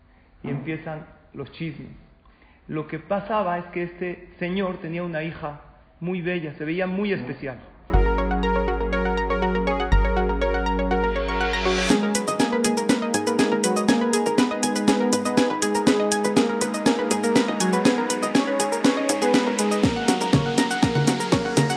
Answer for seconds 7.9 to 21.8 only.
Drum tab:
HH |----------------|----------------|--x---x---x---x-|--x---x---x---x-|
SH |----------------|----------------|x-xxx-xxx-xxx-xx|x-xxx-xxx-xxx-xx|
SD |----------------|----------------|o---o---o---o---|o---o---o---o---|
CG |----------------|----------------|----------------|----------------|
BD |----------------|----------------|----------------|----------------|

HH |--x---x---x---x-|--x---x---x---x-|--x---x---x---x-|
SH |x-xxx-xxx-xxx-xx|x-xxx-xxx-xxx-xx|x-xxx-xxx-xxx-xx|
SD |o---o---o---o---|o---o---o---o---|o-o-o-o-o-o-o-o-|
CG |----------------|----------------|----O----O----O-|
BD |----------------|----------------|o---o---o---o---|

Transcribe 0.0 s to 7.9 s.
Y empiezan los chismes. Lo que pasaba es que este señor tenía una hija muy bella, se veía muy especial.